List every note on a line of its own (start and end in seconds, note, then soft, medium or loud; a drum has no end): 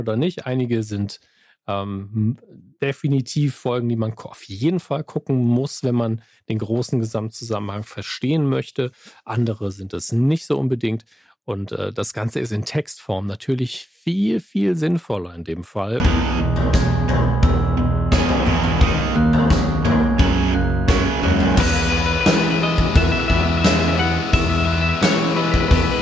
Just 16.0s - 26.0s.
16.04 17.77 E2 medium
16.04 16.37 E2 loud
16.04 16.19 E2 loud
16.04 16.37 B2 loud
16.04 16.38 E3 loud
16.04 16.74 D#6 medium
16.04 kick loud
16.04 floor tom medium
16.39 17.27 E2 medium
16.39 16.71 E2 medium
16.39 16.71 B2 medium
16.39 17.76 G#3 medium
16.56 floor tom medium
16.73 17.05 E2 medium
16.73 17.05 B2 loud
16.73 18.11 G#4 medium
16.73 17.43 G#6 medium
16.73 kick loud
16.73 snare medium
17.08 17.39 E2 medium
17.08 17.40 B2 medium
17.08 18.45 B3 medium
17.08 floor tom medium
17.43 17.74 E2 medium
17.43 18.30 E2 medium
17.43 17.74 B2 medium
17.43 18.12 E6 medium
17.43 kick loud
17.43 floor tom medium
17.77 18.08 E2 medium
17.77 18.09 B2 medium
17.77 18.81 G#3 medium
18.12 18.44 E2 medium
18.12 18.45 B2 medium
18.12 18.45 E3 loud
18.12 18.81 G#4 medium
18.12 18.80 D#6 medium
18.12 kick loud
18.12 snare medium
18.29 floor tom medium
18.46 18.79 E2 medium
18.46 18.76 E2 loud
18.46 18.79 B2 medium
18.46 18.79 E3 loud
18.46 18.81 B3 medium
18.46 mid tom medium
18.64 mid tom medium
18.81 18.95 D#2 loud
18.81 20.19 D#3 medium
18.81 19.14 D#3 loud
18.81 19.14 A#3 loud
18.81 19.14 D#4 loud
18.81 19.16 D#6 medium
18.81 kick loud
18.81 floor tom medium
19.15 20.03 D#2 medium
19.15 19.47 D#3 medium
19.15 20.19 A#3 medium
19.15 19.47 A#3 medium
19.15 19.85 F#6 medium
19.33 floor tom medium
19.49 19.81 D#3 medium
19.49 19.82 A#3 medium
19.49 20.19 F#4 medium
19.49 kick loud
19.49 snare medium
19.49 mid tom medium
19.84 20.16 D#3 medium
19.84 20.16 A#3 medium
19.84 20.19 C#4 medium
19.84 20.54 G#6 medium
19.84 floor tom medium
19.84 mid tom medium
20.18 20.51 F#2 loud
20.18 21.57 F#2 medium
20.18 21.07 F#2 medium
20.18 20.52 C#3 loud
20.18 20.52 F#3 loud
20.18 kick loud
20.18 floor tom medium
20.54 20.85 F#2 medium
20.54 20.85 C#3 medium
20.54 21.57 A#3 medium
20.54 21.22 F#6 medium
20.88 21.21 F#2 medium
20.88 21.21 C#3 loud
20.88 21.21 F#3 loud
20.88 21.57 F#4 medium
20.88 kick loud
20.88 snare medium
21.23 21.52 F#2 loud
21.23 21.55 F#2 medium
21.23 21.55 C#3 loud
21.23 21.56 F#3 loud
21.23 21.57 C#4 medium
21.23 21.57 F#6 medium
21.23 mid tom medium
21.40 floor tom medium
21.57 22.16 E2 loud
21.57 23.30 E2 medium
21.57 21.92 E3 medium
21.57 21.92 G#3 loud
21.57 21.92 B3 loud
21.57 21.93 E4 loud
21.57 21.67 B4 medium
21.57 22.27 F#6 medium
21.57 kick loud
21.57 crash loud
21.67 21.75 B4 medium
21.76 21.82 B4 medium
21.82 21.90 B4 medium
21.90 22.26 E3 medium
21.90 22.26 G#3 medium
21.90 22.27 B3 medium
21.90 22.27 E4 medium
21.90 21.97 B4 medium
21.97 22.05 B4 medium
22.06 22.12 B4 medium
22.13 22.20 B4 medium
22.21 22.28 B4 medium
22.26 22.84 E3 medium
22.26 22.60 E3 medium
22.26 22.95 E3 medium
22.26 22.61 G#3 medium
22.26 22.61 B3 medium
22.26 22.62 E4 loud
22.26 22.96 E7 medium
22.26 snare loud
22.26 open hi-hat medium
22.35 22.42 B4 medium
22.43 22.50 B4 medium
22.50 22.58 B4 medium
22.61 22.93 E3 medium
22.61 22.94 G#3 medium
22.61 23.63 G#3 medium
22.61 22.95 B3 medium
22.61 22.95 E4 loud
22.61 22.97 D#5 medium
22.78 kick medium
22.95 23.10 E2 loud
22.95 23.28 E3 medium
22.95 23.97 E3 medium
22.95 23.29 G#3 loud
22.95 23.30 B3 loud
22.95 23.29 E4 loud
22.95 23.03 E5 loud
22.95 23.64 F#6 medium
22.95 kick loud
22.95 open hi-hat medium
23.04 23.11 E5 medium
23.12 23.19 E5 medium
23.19 23.27 E5 medium
23.28 24.17 E2 loud
23.28 23.62 E3 medium
23.28 23.62 G#3 medium
23.28 26.01 B3 medium
23.28 23.63 B3 medium
23.28 23.63 E4 medium
23.28 23.34 E5 medium
23.28 kick medium
23.34 23.42 E5 medium
23.43 23.49 E5 medium
23.49 23.57 E5 medium
23.57 23.65 E5 medium
23.63 23.96 E3 medium
23.63 23.97 G#3 medium
23.63 25.35 G#3 medium
23.63 23.98 B3 loud
23.63 23.97 E4 medium
23.63 23.72 E5 medium
23.63 24.33 E6 medium
23.63 snare loud
23.63 open hi-hat medium
23.72 23.80 E5 medium
23.80 23.88 E5 medium
23.88 23.95 E5 medium
23.95 24.31 E3 medium
23.95 25.01 E3 medium
23.95 24.32 G#3 medium
23.95 24.32 B3 medium
23.95 24.32 E4 loud
23.95 23.99 E5 medium
23.95 24.33 F#5 loud
24.32 26.01 E2 medium
24.32 24.91 E2 loud
24.32 24.65 E3 loud
24.32 24.66 G#3 loud
24.32 24.67 B3 loud
24.32 24.67 E4 loud
24.32 24.41 E5 loud
24.32 24.68 E6 medium
24.32 kick loud
24.32 open hi-hat medium
24.41 24.49 E5 medium
24.50 24.57 E5 medium
24.57 24.65 E5 medium
24.65 25.00 E3 loud
24.65 25.00 G#3 medium
24.65 25.02 B3 loud
24.65 25.01 E4 loud
24.65 24.73 E5 loud
24.65 25.37 F#6 medium
24.73 24.81 E5 medium
24.81 24.89 E5 medium
24.89 24.96 E5 medium
24.97 25.02 E5 medium
25.01 25.34 E3 medium
25.01 25.60 E3 medium
25.01 25.69 E3 medium
25.01 25.35 G#3 medium
25.01 25.36 B3 medium
25.01 25.35 E4 loud
25.01 25.38 C#5 medium
25.01 snare loud
25.01 open hi-hat medium
25.35 25.69 E3 medium
25.35 25.70 G#3 medium
25.35 26.01 G#3 medium
25.35 25.70 B3 medium
25.35 25.70 E4 loud
25.35 25.43 B4 medium
25.35 26.01 E6 medium
25.44 25.51 B4 medium
25.51 25.59 B4 medium
25.51 kick medium
25.60 25.68 B4 medium
25.68 25.86 E2 medium
25.68 26.01 E3 loud
25.68 26.01 E3 medium
25.68 26.01 G#3 loud
25.68 26.01 B3 loud
25.68 26.01 E4 loud
25.68 25.75 B4 medium
25.68 kick loud
25.68 open hi-hat medium
25.76 25.83 B4 medium
25.83 25.91 B4 medium
25.91 25.99 B4 medium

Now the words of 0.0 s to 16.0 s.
oder nicht. Einige sind ähm, definitiv Folgen, die man auf jeden Fall gucken muss, wenn man den großen Gesamtzusammenhang verstehen möchte. Andere sind es nicht so unbedingt. Und äh, das Ganze ist in Textform natürlich viel, viel sinnvoller in dem Fall.